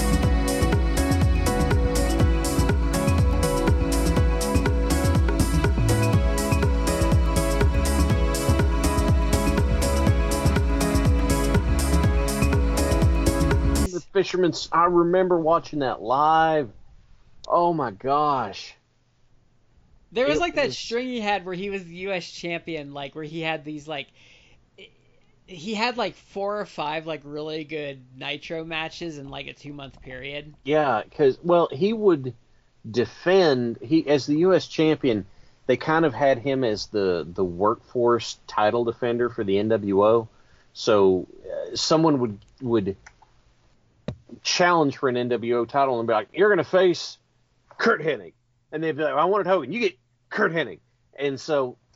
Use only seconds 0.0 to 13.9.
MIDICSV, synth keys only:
0, 0, Header, 1, 2, 480
1, 0, Start_track
1, 0, Key_signature, 4, "minor"
1, 0, Tempo, 491803
1, 227, Time_signature, 4, 2, 24, 8
1, 13526, End_track
2, 0, Start_track
2, 0, Title_t, "Synth keys"
2, 0, Program_c, 0, 88
2, 0, Note_on_c, 0, 61, 92
2, 0, Note_on_c, 0, 64, 81
2, 0, Note_on_c, 0, 66, 86
2, 0, Note_on_c, 0, 71, 99
2, 201, Note_off_c, 0, 61, 0
2, 201, Note_off_c, 0, 64, 0
2, 201, Note_off_c, 0, 66, 0
2, 201, Note_off_c, 0, 71, 0
2, 227, Note_on_c, 0, 66, 84
2, 227, Note_on_c, 0, 71, 101
2, 228, Note_on_c, 0, 61, 91
2, 228, Note_on_c, 0, 64, 84
2, 921, Note_off_c, 0, 64, 0
2, 921, Note_off_c, 0, 66, 0
2, 921, Note_off_c, 0, 71, 0
2, 922, Note_off_c, 0, 61, 0
2, 947, Note_on_c, 0, 66, 73
2, 948, Note_on_c, 0, 61, 83
2, 948, Note_on_c, 0, 64, 74
2, 948, Note_on_c, 0, 73, 92
2, 1406, Note_off_c, 0, 61, 0
2, 1406, Note_off_c, 0, 64, 0
2, 1406, Note_off_c, 0, 66, 0
2, 1406, Note_off_c, 0, 73, 0
2, 1427, Note_on_c, 0, 64, 84
2, 1427, Note_on_c, 0, 66, 86
2, 1428, Note_on_c, 0, 61, 94
2, 1428, Note_on_c, 0, 71, 101
2, 2121, Note_off_c, 0, 64, 0
2, 2121, Note_off_c, 0, 66, 0
2, 2121, Note_off_c, 0, 71, 0
2, 2122, Note_off_c, 0, 61, 0
2, 2147, Note_on_c, 0, 61, 91
2, 2147, Note_on_c, 0, 64, 86
2, 2147, Note_on_c, 0, 66, 83
2, 2147, Note_on_c, 0, 71, 101
2, 2841, Note_off_c, 0, 61, 0
2, 2841, Note_off_c, 0, 64, 0
2, 2841, Note_off_c, 0, 66, 0
2, 2841, Note_off_c, 0, 71, 0
2, 2867, Note_on_c, 0, 61, 82
2, 2867, Note_on_c, 0, 64, 75
2, 2867, Note_on_c, 0, 66, 79
2, 2867, Note_on_c, 0, 73, 91
2, 3325, Note_off_c, 0, 61, 0
2, 3325, Note_off_c, 0, 64, 0
2, 3325, Note_off_c, 0, 73, 0
2, 3326, Note_off_c, 0, 66, 0
2, 3346, Note_on_c, 0, 61, 91
2, 3347, Note_on_c, 0, 64, 88
2, 3347, Note_on_c, 0, 66, 87
2, 3347, Note_on_c, 0, 71, 105
2, 4041, Note_off_c, 0, 61, 0
2, 4041, Note_off_c, 0, 64, 0
2, 4041, Note_off_c, 0, 66, 0
2, 4041, Note_off_c, 0, 71, 0
2, 4066, Note_on_c, 0, 64, 88
2, 4067, Note_on_c, 0, 61, 91
2, 4067, Note_on_c, 0, 66, 85
2, 4067, Note_on_c, 0, 71, 102
2, 4761, Note_off_c, 0, 61, 0
2, 4761, Note_off_c, 0, 64, 0
2, 4761, Note_off_c, 0, 66, 0
2, 4761, Note_off_c, 0, 71, 0
2, 4785, Note_on_c, 0, 61, 83
2, 4785, Note_on_c, 0, 64, 77
2, 4786, Note_on_c, 0, 66, 77
2, 4786, Note_on_c, 0, 73, 92
2, 5245, Note_off_c, 0, 61, 0
2, 5245, Note_off_c, 0, 64, 0
2, 5245, Note_off_c, 0, 66, 0
2, 5245, Note_off_c, 0, 73, 0
2, 5748, Note_on_c, 0, 61, 92
2, 5749, Note_on_c, 0, 64, 85
2, 5749, Note_on_c, 0, 66, 86
2, 5749, Note_on_c, 0, 71, 103
2, 5962, Note_off_c, 0, 61, 0
2, 5962, Note_off_c, 0, 64, 0
2, 5962, Note_off_c, 0, 66, 0
2, 5962, Note_off_c, 0, 71, 0
2, 5988, Note_on_c, 0, 73, 100
2, 5989, Note_on_c, 0, 61, 93
2, 5989, Note_on_c, 0, 64, 84
2, 5989, Note_on_c, 0, 68, 85
2, 6682, Note_off_c, 0, 61, 0
2, 6682, Note_off_c, 0, 64, 0
2, 6682, Note_off_c, 0, 68, 0
2, 6682, Note_off_c, 0, 73, 0
2, 6707, Note_on_c, 0, 61, 83
2, 6707, Note_on_c, 0, 64, 75
2, 6707, Note_on_c, 0, 68, 75
2, 6707, Note_on_c, 0, 75, 89
2, 7165, Note_off_c, 0, 61, 0
2, 7165, Note_off_c, 0, 64, 0
2, 7165, Note_off_c, 0, 68, 0
2, 7165, Note_off_c, 0, 75, 0
2, 7188, Note_on_c, 0, 64, 85
2, 7188, Note_on_c, 0, 73, 103
2, 7189, Note_on_c, 0, 61, 93
2, 7189, Note_on_c, 0, 68, 85
2, 7882, Note_off_c, 0, 61, 0
2, 7882, Note_off_c, 0, 64, 0
2, 7882, Note_off_c, 0, 68, 0
2, 7882, Note_off_c, 0, 73, 0
2, 7906, Note_on_c, 0, 64, 83
2, 7906, Note_on_c, 0, 73, 103
2, 7907, Note_on_c, 0, 61, 92
2, 7907, Note_on_c, 0, 68, 85
2, 8601, Note_off_c, 0, 61, 0
2, 8601, Note_off_c, 0, 64, 0
2, 8601, Note_off_c, 0, 68, 0
2, 8601, Note_off_c, 0, 73, 0
2, 8627, Note_on_c, 0, 61, 81
2, 8627, Note_on_c, 0, 64, 77
2, 8627, Note_on_c, 0, 68, 79
2, 8627, Note_on_c, 0, 75, 91
2, 9085, Note_off_c, 0, 61, 0
2, 9085, Note_off_c, 0, 75, 0
2, 9086, Note_off_c, 0, 64, 0
2, 9086, Note_off_c, 0, 68, 0
2, 9106, Note_on_c, 0, 61, 92
2, 9106, Note_on_c, 0, 64, 86
2, 9106, Note_on_c, 0, 68, 85
2, 9106, Note_on_c, 0, 73, 102
2, 9801, Note_off_c, 0, 61, 0
2, 9801, Note_off_c, 0, 64, 0
2, 9801, Note_off_c, 0, 68, 0
2, 9801, Note_off_c, 0, 73, 0
2, 9827, Note_on_c, 0, 61, 91
2, 9827, Note_on_c, 0, 64, 85
2, 9827, Note_on_c, 0, 68, 84
2, 9828, Note_on_c, 0, 73, 101
2, 10521, Note_off_c, 0, 61, 0
2, 10521, Note_off_c, 0, 64, 0
2, 10521, Note_off_c, 0, 68, 0
2, 10521, Note_off_c, 0, 73, 0
2, 10547, Note_on_c, 0, 64, 74
2, 10548, Note_on_c, 0, 61, 82
2, 10548, Note_on_c, 0, 68, 76
2, 10548, Note_on_c, 0, 75, 91
2, 11006, Note_off_c, 0, 61, 0
2, 11006, Note_off_c, 0, 64, 0
2, 11006, Note_off_c, 0, 68, 0
2, 11006, Note_off_c, 0, 75, 0
2, 11027, Note_on_c, 0, 68, 88
2, 11028, Note_on_c, 0, 61, 91
2, 11028, Note_on_c, 0, 64, 87
2, 11028, Note_on_c, 0, 73, 101
2, 11721, Note_off_c, 0, 61, 0
2, 11721, Note_off_c, 0, 64, 0
2, 11721, Note_off_c, 0, 68, 0
2, 11722, Note_off_c, 0, 73, 0
2, 11747, Note_on_c, 0, 61, 92
2, 11748, Note_on_c, 0, 64, 86
2, 11748, Note_on_c, 0, 68, 86
2, 11748, Note_on_c, 0, 73, 101
2, 12441, Note_off_c, 0, 61, 0
2, 12442, Note_off_c, 0, 64, 0
2, 12442, Note_off_c, 0, 68, 0
2, 12442, Note_off_c, 0, 73, 0
2, 12467, Note_on_c, 0, 61, 83
2, 12467, Note_on_c, 0, 64, 75
2, 12467, Note_on_c, 0, 68, 74
2, 12467, Note_on_c, 0, 75, 90
2, 12926, Note_off_c, 0, 61, 0
2, 12926, Note_off_c, 0, 64, 0
2, 12926, Note_off_c, 0, 68, 0
2, 12926, Note_off_c, 0, 75, 0
2, 12947, Note_on_c, 0, 68, 83
2, 12948, Note_on_c, 0, 61, 91
2, 12948, Note_on_c, 0, 64, 83
2, 12948, Note_on_c, 0, 73, 101
2, 13526, Note_off_c, 0, 61, 0
2, 13526, Note_off_c, 0, 64, 0
2, 13526, Note_off_c, 0, 68, 0
2, 13526, Note_off_c, 0, 73, 0
2, 13526, End_track
0, 0, End_of_file